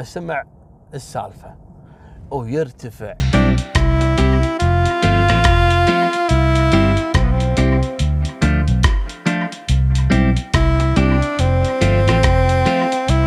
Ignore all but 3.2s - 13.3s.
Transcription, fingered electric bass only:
3.20 3.30 C2 loud
3.34 3.58 B1 medium
3.76 4.15 C2 loud
4.19 4.43 C2 medium
4.62 4.85 F1 medium
5.04 5.27 G1 medium
5.30 5.44 A1 medium
5.46 5.85 F1 medium
6.31 6.69 C2 medium
6.72 6.96 G1 medium
7.15 7.54 B1 medium
7.58 7.82 C2 medium
8.00 8.24 D2 loud
8.43 8.66 D2 medium
8.68 8.83 B1 medium
9.69 10.08 C2 loud
10.12 10.36 B1 medium
10.55 10.93 C2 loud
10.97 11.21 C2 medium
11.39 11.63 F1 medium
11.82 12.05 G1 medium
12.07 12.22 A1 medium
12.25 12.63 F1 medium
13.09 13.27 C2 loud

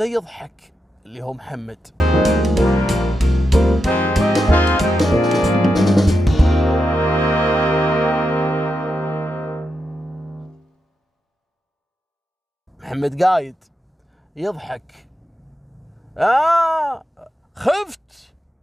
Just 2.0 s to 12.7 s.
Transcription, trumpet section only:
2.00 2.43 G#3 medium
2.00 2.42 D#4 medium
2.00 2.42 G4 medium
2.00 2.42 C5 loud
2.60 3.18 G3 medium
2.60 3.18 D4 medium
2.60 3.18 F4 medium
2.60 3.18 A#4 medium
3.87 4.15 G#3 medium
3.87 4.15 D#4 medium
3.87 4.15 G4 medium
3.87 4.16 C5 loud
4.19 4.50 C4 medium
4.19 4.50 G4 medium
4.19 4.49 G#4 medium
4.19 4.49 D#5 loud
4.50 4.79 D#4 loud
4.50 4.79 G#4 loud
4.50 4.79 C5 loud
4.50 4.79 F5 loud
4.83 5.00 G#3 medium
4.83 5.00 D#4 medium
4.83 5.00 G4 medium
4.83 5.00 C5 medium
5.03 6.10 A#3 medium
5.03 6.10 F4 medium
5.03 6.10 G#4 medium
5.03 6.09 D5 loud
6.42 9.72 C4 medium
6.42 9.72 G4 medium
6.42 9.72 A#4 medium
6.42 9.72 D#5 loud

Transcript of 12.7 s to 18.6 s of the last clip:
محمد قايد يضحك. آه خفت.